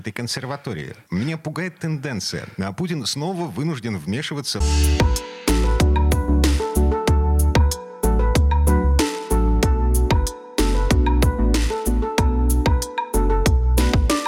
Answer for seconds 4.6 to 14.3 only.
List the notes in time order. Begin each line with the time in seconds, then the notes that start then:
Already playing: D2 F#3 A3 D4 F#4
4.84 cabasa
5.00 A1 B4, kick, high woodblock
5.16 closed hi-hat
5.48 A1 F#3 A3 D4 F#4 A4, snare, cabasa
5.64 B4
5.80 D2 F#3 A3 D4 F#4, kick, closed hi-hat
5.96 high woodblock
6.12 B4, kick, cabasa
6.27 C#2 F#3 A3 D4 F#4
6.44 snare, closed hi-hat
6.60 A4
6.75 C#2 F#3 A3 D4 F#4, cabasa
6.92 A4
7.07 D2 F#3 A3 D4 F#4 A4, kick, closed hi-hat
7.39 cabasa
7.55 D2 B4, kick, high woodblock
7.71 closed hi-hat
8.03 A1 F#3 A3 D4 F#4 A4, cabasa
8.19 B4
8.35 D2, kick, closed hi-hat
8.51 high woodblock
8.67 F#3 A3 D4 F#4 B4, cabasa
8.83 C#2
8.99 A4, snare, closed hi-hat
9.31 A1 F#3 A3 D4 F#4 A4, cabasa
9.63 B1 A3 B3 D4 F#4 A4, kick, closed hi-hat
9.95 cabasa
10.11 G1 B4, kick, high woodblock
10.27 closed hi-hat
10.58 F#1 A3 B3 D4 F#4 A4, snare, cabasa
10.75 B4
10.90 B1 A3 B3 D4 F#4, kick, closed hi-hat
11.06 high woodblock
11.22 B4, kick, cabasa
11.38 A1 A3 B3 D4 F#4
11.54 snare, closed hi-hat
11.70 A4
11.86 A1 A3 B3 D4 F#4, cabasa
12.02 A4
12.18 B1 A3 B3 D4 F#4 A4, kick, closed hi-hat, high woodblock
12.50 cabasa
12.66 B1 B4, kick, high woodblock
12.82 closed hi-hat
12.98 high woodblock
13.14 F#1 A3 B3 D4 F#4 A4, cabasa
13.30 A4
13.46 B1, kick, closed hi-hat
13.77 A3 B3 D4 F#4 B4, snare, cabasa
13.93 A1, kick
14.10 D5, snare, closed hi-hat